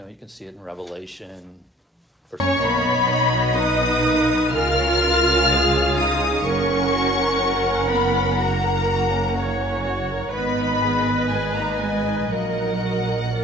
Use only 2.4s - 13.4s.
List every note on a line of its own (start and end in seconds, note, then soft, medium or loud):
2.40 2.58 F#2 medium
2.40 2.62 C#4 medium
2.40 2.61 C#5 medium
2.40 3.56 C#5 medium
2.40 2.62 C#6 loud
2.61 4.47 B1 medium
2.61 2.83 A#3 medium
2.61 3.55 B3 medium
2.61 4.47 D#5 medium
2.61 3.55 B5 loud
2.86 3.09 B3 medium
3.09 3.32 D#4 medium
3.34 3.56 F#4 medium
3.56 4.51 D#4 medium
3.56 3.80 D#4 medium
3.56 4.50 B4 medium
3.56 4.51 D#6 loud
3.81 4.04 B3 medium
4.05 4.28 A#3 medium
4.29 4.52 B3 medium
4.50 6.44 C#2 medium
4.50 4.74 G#3 medium
4.50 5.96 F4 loud
4.50 5.49 A#4 medium
4.50 6.45 F5 medium
4.50 5.96 F6 loud
4.78 5.01 C#4 medium
5.03 5.25 F4 medium
5.27 5.50 C#4 medium
5.49 5.73 G#3 medium
5.49 6.45 G#4 medium
5.75 5.98 C#4 medium
5.96 6.45 D#4 medium
5.96 6.22 F4 medium
5.96 6.43 D#6 loud
6.22 6.45 C#4 medium
6.43 10.28 F#1 medium
6.43 7.87 C#4 medium
6.43 9.31 A#4 medium
6.43 10.34 F#5 medium
6.43 7.89 C#6 loud
6.47 6.68 A#3 medium
6.70 6.93 C#4 medium
6.93 7.17 F#4 medium
7.17 7.41 A#4 medium
7.41 7.65 F#4 medium
7.66 7.90 C#4 medium
7.89 8.14 A#3 medium
7.89 8.38 B3 medium
7.89 8.37 B5 loud
8.14 8.38 C#4 medium
8.38 9.84 A#3 medium
8.38 8.61 F#4 medium
8.38 9.84 A#5 loud
8.63 8.87 A#4 medium
8.87 9.11 F#4 medium
9.11 9.35 C#4 medium
9.33 9.58 A#3 medium
9.33 10.31 C#5 medium
9.59 9.83 C#4 medium
9.84 10.08 F#4 medium
10.10 10.33 A#4 medium
10.31 12.26 G#1 medium
10.31 11.27 B3 medium
10.31 10.56 B3 medium
10.31 12.30 B4 medium
10.31 13.30 D#5 medium
10.31 11.27 B5 loud
10.58 10.82 D#4 medium
10.83 11.07 G#4 medium
11.08 11.32 B4 soft
11.29 11.55 G#3 medium
11.29 11.56 G#4 medium
11.29 11.54 G#5 medium
11.54 11.80 A#3 medium
11.54 11.81 D#4 medium
11.54 11.80 A#5 medium
11.76 12.30 G#3 medium
11.76 12.28 G#5 medium
11.82 12.06 B3 soft
12.07 12.31 D#4 soft
12.29 13.43 A#1 medium
12.29 13.43 F#3 medium
12.29 12.54 A#3 medium
12.29 13.33 A#4 medium
12.29 13.43 F#5 medium
12.58 12.82 D#4 soft
12.83 13.08 F#4 soft
13.09 13.34 A#4 soft
13.35 13.43 A#3 soft
13.35 13.43 A#4 soft
13.35 13.43 D5 soft